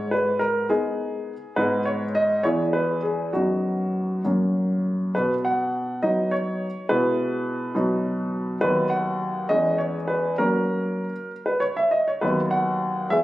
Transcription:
grand piano
Already playing: G#2 C#5
0.11 B4
0.39 A#4
0.70 G#3 B3 D#4 G#4
1.56 G#2 G#3 B3 D#4 B4
1.85 C#5
2.15 D#5
2.43 E2 G#3 B3 E4 C#5
2.73 B4
3.03 G#4
3.33 F#2 F#3 B3 D#4 F#4
4.24 F#2 F#3 A#3 C#4
5.15 B2 B4
5.45 F#5
6.03 F#3 B3 D#4 D#5
6.31 C#5
6.89 B2 G#3 B3 E4 B4
7.75 B2 F#3 B3 D#4
8.61 D#2 F#3 B3 D#4 B4
8.90 F#5
9.49 E2 G#3 B3 C#4 D#5
9.78 C#5
10.08 B4
10.38 F#3 A#3 C#4 A#4
11.46 B4
11.60 C#5
11.77 E5
11.91 D#5
12.08 C#5
12.21 D#2 F#3 B3 D#4 B4
12.51 F#5
13.10 E2 G#3 B3 G#4 E5

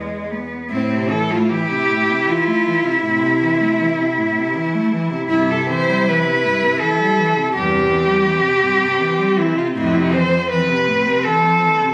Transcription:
cello
Already playing: E2 G#3
0.31 B3
0.72 A2 C4 E4
0.93 C3
1.10 E3 A4
1.30 A3 F4
1.50 E3 G4
1.69 C3
1.89 A2
2.09 C3
2.28 E3 F4
2.47 A3
2.67 E3
2.84 C3
3.04 A2 C3 E4
3.23 C3
3.42 E3
3.60 A3
3.80 E3
3.99 C3
4.17 A2
4.37 C3
4.55 E3
4.74 A3
4.92 E3
5.11 C3
5.29 G2 C3 E4
5.48 C3 A4
5.69 E3 C5
5.88 G3
6.08 E3 B4
6.25 C3
6.46 G2
6.63 C3
6.79 E3 A4
6.99 G3
7.18 E3
7.36 C3
7.54 E2 G2 C4 G4
7.72 C3
7.90 E3
8.06 G3
8.25 E3
8.43 C3
8.62 G2
8.81 C3
9.00 E3
9.18 G3
9.37 E3 E4
9.56 C3 F4
9.77 F2 A2 E4
9.95 C3
10.13 E3 C5
10.32 F3
10.50 E3 B4
10.69 C3
10.87 A2
11.06 C3
11.25 E3 A4
11.45 F3
11.65 E3
11.82 C3

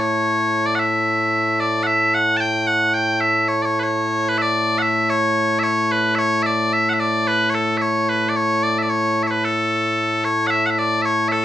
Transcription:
bagpipes
Already playing: A2 A3
0.00 C#5
0.66 D5
0.75 F#5
0.80 E5
1.60 D5
1.83 E5 F#5
2.15 F#5
2.37 G5 A5
2.67 F#5
2.94 G5
3.21 E5
3.48 C#5
3.62 C#5 D5
3.80 B4 C#5
4.29 B4
4.38 D5 E5
4.78 E5 F#5
5.10 C#5
5.59 E5
5.63 C#5
5.92 B4
6.15 C#5 E5
6.43 D5 E5
6.73 E5
6.89 F#5
6.94 E5
7.00 D5
7.27 B4
7.50 C#5
7.54 A4
7.77 E5
7.82 C#5
8.09 B4
8.29 D5
8.36 C#5
8.63 D5
8.78 E5
8.82 D5
8.90 C#5
9.23 E5
9.27 B4 C#5
9.44 A4
10.24 C#5
10.47 E5 F#5
10.66 F#5
10.71 E5
10.78 D5
11.02 C#5 E5
11.28 A4 E5

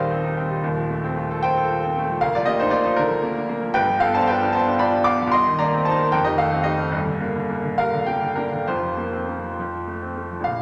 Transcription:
grand piano
Already playing: D#1 D#2 D#3 C4 D#4 F4 G4 A4 C5 D5 D#5 F5
0.00 G3
0.11 C4
0.24 D#4
0.37 C4
0.49 G3
0.63 D#1 D#2
0.77 F3
0.90 A3
1.04 C4
1.17 F4
1.31 A4
1.43 F4 C5 G5
1.56 A4
1.71 F4
1.83 C4
1.97 A3
2.09 F3
2.21 D2 A#4 F5
2.35 F3 F4 D5
2.46 A#3 G4 D#5
2.59 D4 D#4 C5
2.70 A#3 F4 D5
2.83 F3 D#4 C5
2.96 D3 D4 A#4
3.09 F3
3.23 A#3
3.37 D4
3.49 A#3
3.63 F3
3.74 G1 G2 B4 G5
3.89 F3
4.00 B3 A4 F5
4.15 D4 C5 A5
4.28 F4 B4 G5
4.42 D4
4.53 B3 C5 A5
4.67 D4
4.79 F4 D5 B5
4.92 D4
5.04 B3 F5 D6
5.20 F3
5.27 C2
5.32 D#5 C6
5.45 D#3
5.59 A#3 D5 A#5
5.74 C4
5.85 D#4 C5 A5
5.99 A#4
6.12 F2 A#4 G5
6.24 D#3 G4 D#5
6.38 A3 A4 F5
6.52 C4
6.63 D#4 G4 D#5
6.78 C4
6.92 G1 G2
7.06 D3
7.20 A#3
7.35 D3
7.49 A#3
7.64 D3
7.78 G3 A#4 F5
7.94 D3
8.06 A#3 A#4 G5
8.22 D3
8.35 A#3 D4 A#4
8.52 D3
8.67 F1 F2 F4 C5
8.83 F3
8.97 A#3
9.13 C4
9.28 A#3
9.44 F3
9.59 F2
9.74 F3
9.87 A3
10.02 C4
10.17 A3
10.32 F3
10.40 A#1 F5
10.46 A#0

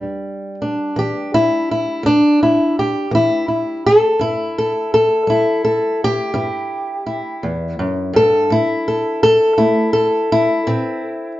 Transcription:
steel-string acoustic guitar
Already playing: E2 G3
0.62 D4
0.96 E3 G4
1.34 E4
1.71 E4
2.03 E2 D4
2.43 E4
2.79 G4
3.11 E3 E4
3.48 E4
3.86 A4
4.19 G2 E4
4.58 A4
4.94 A4
5.27 G3 E4
5.65 A4
6.04 G4
6.34 G2 E4
7.06 E4
7.43 E2
7.79 F#2
8.13 G2 A4
8.50 A2 E4
8.88 A4
9.23 A4
9.58 A3 E4
9.93 A4
10.32 E4
10.67 A2 C4

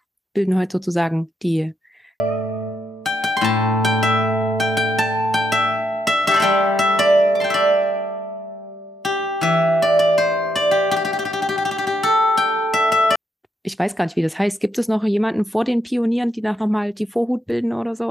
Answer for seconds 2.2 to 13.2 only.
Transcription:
guzheng
Already playing: A2 D5 E5 G5
3.06 G5
3.24 G5
3.37 C6
3.41 A2 A5
3.85 G5
4.03 E5
4.60 G5
4.77 G5
4.98 A5
5.34 G5
5.52 E5
6.07 E5
6.27 G4 A4 E5
6.34 C5 D5
6.40 G3 E5 G5
6.79 E5
6.99 D5
7.35 D6
7.40 A5 C6
7.44 G5
7.50 E5
7.54 D5
9.05 G4
9.41 E3 E5
9.82 D5
9.99 D5
10.18 C5
10.56 D5
10.71 G4
10.91 G4
10.96 G4
11.05 G4
11.13 G4
11.19 G4
11.25 G4
11.33 G4
11.42 G4
11.49 G4
11.58 G4
11.65 G4
11.71 G4
11.78 G4
11.87 G4
12.03 A4
12.37 G5
12.74 E5
12.92 E5
13.10 D5

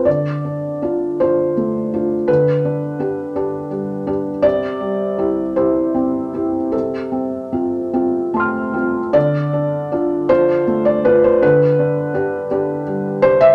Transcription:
felt piano
0.05 D3 D5
0.45 D4
0.82 D4 F4
1.20 D4 F4 C5
1.57 A3
1.93 D4 F4
2.28 D3 B4
2.65 D4
2.99 D4 G4
3.36 D4 G4
3.71 G3
4.07 D4 G4
4.42 C3 D5
4.80 G3
5.18 E4 G4
5.56 E4 G4 C5
5.94 C4
6.34 E4 G4
6.72 C3 A4
7.12 C4
7.52 C4 F4
7.93 C4 F4
8.34 A3 A5 C6
8.40 F6
8.73 C4 F4
9.13 D3 D5
9.53 D4
9.92 D4 F4
10.29 D4 F4 C5
10.67 A3
10.85 D5
11.05 D4 F4 B4
11.24 C5
11.42 D3 B4
11.79 D4
12.14 D4 G4
12.51 D4 G4
12.87 G3
13.22 D4 G4 C5
13.41 E5

